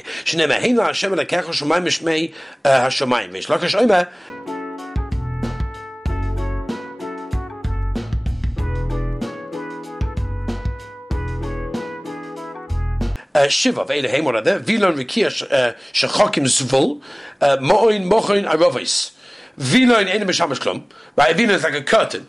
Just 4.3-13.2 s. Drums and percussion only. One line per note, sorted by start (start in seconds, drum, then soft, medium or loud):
4.47 closed hi-hat medium
4.47 shaker medium
4.78 closed hi-hat medium
4.78 shaker medium
4.96 kick loud
4.96 high woodblock medium
5.11 kick loud
5.11 closed hi-hat medium
5.11 shaker soft
5.43 snare loud
5.43 closed hi-hat loud
5.43 shaker medium
5.60 kick medium
5.74 closed hi-hat medium
5.74 shaker soft
6.06 kick loud
6.06 closed hi-hat medium
6.06 shaker medium
6.23 closed hi-hat medium
6.37 closed hi-hat medium
6.37 high woodblock medium
6.37 shaker medium
6.69 snare loud
6.69 closed hi-hat loud
6.69 shaker medium
7.00 closed hi-hat medium
7.00 shaker medium
7.18 closed hi-hat soft
7.31 kick loud
7.31 closed hi-hat medium
7.31 shaker medium
7.50 high woodblock medium
7.64 kick loud
7.64 closed hi-hat medium
7.64 shaker medium
7.96 snare loud
7.96 closed hi-hat loud
7.96 shaker medium
8.13 kick medium
8.26 kick loud
8.26 open hi-hat medium
8.26 shaker soft
8.44 kick medium
8.58 kick loud
8.58 closed hi-hat medium
8.58 shaker medium
8.75 closed hi-hat medium
8.90 closed hi-hat medium
8.90 high woodblock medium
8.90 shaker medium
9.21 snare loud
9.21 closed hi-hat loud
9.21 shaker medium
9.53 closed hi-hat medium
9.53 shaker medium
9.70 closed hi-hat medium
9.83 closed hi-hat medium
9.83 shaker medium
10.01 kick loud
10.01 high woodblock medium
10.17 kick loud
10.17 closed hi-hat medium
10.17 shaker medium
10.48 snare loud
10.48 closed hi-hat loud
10.48 shaker medium
10.65 kick medium
10.79 closed hi-hat medium
10.79 shaker soft
11.11 kick loud
11.11 closed hi-hat medium
11.11 shaker medium
11.28 closed hi-hat medium
11.43 closed hi-hat medium
11.43 high woodblock medium
11.43 shaker medium
11.74 snare loud
11.74 closed hi-hat loud
11.74 shaker medium
12.05 closed hi-hat medium
12.05 shaker medium
12.23 closed hi-hat medium
12.36 closed hi-hat medium
12.36 shaker medium
12.55 high woodblock medium
12.69 closed hi-hat medium
12.69 shaker medium
13.01 snare loud
13.01 closed hi-hat loud
13.01 shaker medium